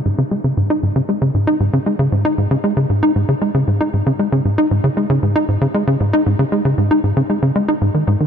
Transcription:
X:1
M:4/4
L:1/16
Q:1/4=116
K:Abm
V:1 name="Analog synth bass" clef=bass
A,, D, A, D, A,, E A,, D, A, D, A,, E A,, D, A, D, | A,, E A,, D, A, D, A,, E A,, D, A, D, A,, E A,, D, | A, D, A,, E A,, D, A, D, A,, E A,, D, A, D, A,, E | A,, D, A, D, A,, E A,, D, A, D, A, E A,, E, A,, E, |]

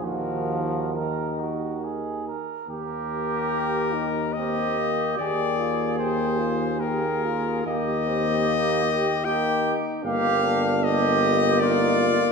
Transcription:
X:1
M:3/4
L:1/8
Q:1/4=74
K:Ebm
V:1 name="Cornet"
B2 B3 z | [K:Eb] B4 e2 | d2 c2 B2 | e4 g z |
f2 e2 d2 |]
V:2 name="Flugelhorn"
G2 B G A B | [K:Eb] G4 G2 | A4 A2 | G4 G z |
G2 G2 F2 |]
V:3 name="Euphonium"
F,2 E,3 z | [K:Eb] z2 G E C B, | G F G F G F | B, C B, G E2 |
B, D2 z E F |]
V:4 name="Euphonium"
E,2 E,3 z | [K:Eb] B,4 B,2 | B,4 B,2 | B,4 B, z |
B,2 B,4 |]
V:5 name="Tuba" clef=bass
E,,4- E,, z | [K:Eb] E,,6 | E,,6 | E,,4- E,, z |
G,,,6 |]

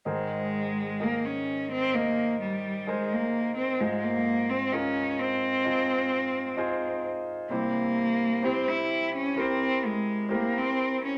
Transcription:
X:1
M:4/4
L:1/16
Q:1/4=65
K:Ab
V:1 name="Grand piano"
[EABc]4 [EABe]4 [EBce]4 [EABc]4 | [EFAc]4 [EFAB]4 [EFAe]4 [EFAc]4 | [C=EGc]4 [CEGc]4 [CEGB]4 [CEGB]4 |]
V:2 name="Grand piano" clef=bass
[A,,E,]6 z8 z2 | [A,,A,]6 z8 z2 | [C,G,]6 z8 z2 |]
V:3 name="Cello"
A,4 B, D2 C B,2 G,2 A, B,2 C | A, B,2 C D2 C8 z2 | B,4 C =E2 D C2 A,2 B, C2 D |]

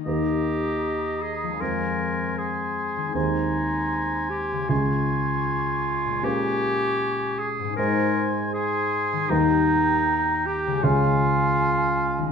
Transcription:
X:1
M:4/4
L:1/8
Q:1/4=78
K:Ab
V:1 name="Flute"
b4 c'2 c'2 | c'4 d'4 | d'3 z c'2 c'2 | b4 a4 |]
V:2 name="Oboe"
e4 a2 a2 | a4 a4 | a3 z a2 a2 | g4 f4 |]
V:3 name="Clarinet"
G3 A B2 A2 | E3 G F4 | G3 A B z A2 | E3 G F4 |]
V:4 name="Grand piano"
[E,,B,EB]4 [F,,A,CF]4 | [E,,A,Cc]4 [D,,A,DA]4 | [B,,A,DB]4 [A,,A,Ec]4 | [E,,G,EB]4 [D,,A,Ad]4 |]
V:5 name="Harp" clef=bass
[E,B,E]4 [F,A,CF]4 | [E,A,C]4 [D,A,D]4 | [B,,A,DB]4 [A,,A,Ec]4 | [E,G,EB]4 [D,A,Ad]4 |]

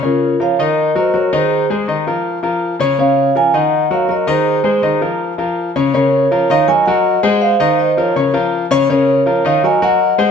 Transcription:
X:1
M:4/4
L:1/8
Q:1/4=162
K:Bbm
V:1 name="Vibraphone"
[FB]2 [df] [Be]2 [ce] [Bd] [Ac]- | [Ac] z6 z | [df]2 [fa] [eg]2 [df] [Be] [Ac]- | [Ac]3 z4 z |
[Bd]3 [df] [ea] [eg]3 | [cf]2 [ce] [Bd]2 z3 | [Bd]3 [df] [ea] [eg]3 |]
V:2 name="Grand piano"
[D,Dd]2 [F,FB] [E,Ee]2 [G,GB] [G,GB] [E,Ee]- | [E,Ee] [A,Ac] [E,Ee] [F,FB]2 [F,FB]2 [D,Dd] | [D,Dd]2 [F,FB] [E,Ee]2 [G,GB] [G,GB] [E,Ee]- | [E,Ee] [A,Ac] [E,Ee] [F,FB]2 [F,FB]2 [D,Dd] |
[D,Dd]2 [F,FB] [E,Ee] [G,GB] [G,GB]2 [A,Ac]- | [A,Ac] [E,Ee]2 [F,FB] [D,Dd] [F,FB]2 [D,Dd] | [D,Dd]2 [F,FB] [E,Ee] [G,GB] [G,GB]2 [A,Ac] |]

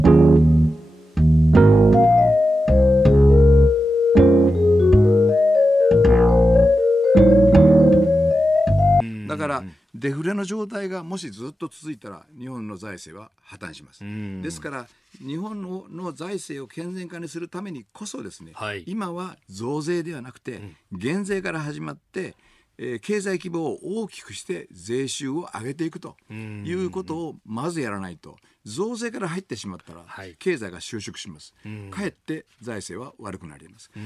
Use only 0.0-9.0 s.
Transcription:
X:1
M:4/4
L:1/16
Q:"Swing 16ths" 1/4=80
K:Db
V:1 name="Vibraphone"
z8 z2 f e3 c2 | A B6 z (3A2 G2 B2 (3e2 d2 B2- | (3B2 c2 d2 (3B2 c2 d2- (3d2 c2 d2 (3e2 _f2 =f2 |]
V:2 name="Tine electric piano"
[G,DFA]2 z6 [A,CGB]2 z6 | z6 [A,DFc]2 z8 | z6 [=G,E=Ed]2 [G,_E_Fd]2 z6 |]
V:3 name="Upright bass" clef=bass
E,,3 z3 E,,2 A,,,2 B,,,2 z2 C,,2 | D,,3 z3 F,,4 A,,2 z3 =A,,, | B,,,3 z3 B,,,2 E,,2 _F,,2 z2 =G,,,2 |]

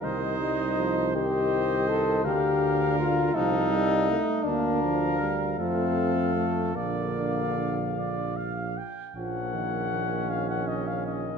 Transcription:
X:1
M:6/8
L:1/16
Q:3/8=53
K:Bb
V:1 name="Cornet"
e6 e6 | f6 f4 z2 | f6 f6 | f8- f2 z2 |
[K:Bbm] g6 f g e f e2 |]
V:2 name="Trumpet"
c6 c6 | B6 A4 z2 | B6 A6 | d6 d2 f2 g2 |
[K:Bbm] D12 |]
V:3 name="French horn"
E6 G4 A2 | G4 F2 E6 | D4 z2 C4 A,2 | B,6 z6 |
[K:Bbm] B,6 D6 |]
V:4 name="Euphonium" clef=bass
E,2 G,2 F,2 E,6 | D,6 F,2 G,2 A,2 | B,2 F,2 G,2 A,4 z2 | D,8- D, z3 |
[K:Bbm] F,2 E,2 E,8 |]
V:5 name="Tuba" clef=bass
C,,12 | D,,6 C,,4 z2 | D,,6 F,,6 | B,,,8- B,,,2 z2 |
[K:Bbm] B,,,12 |]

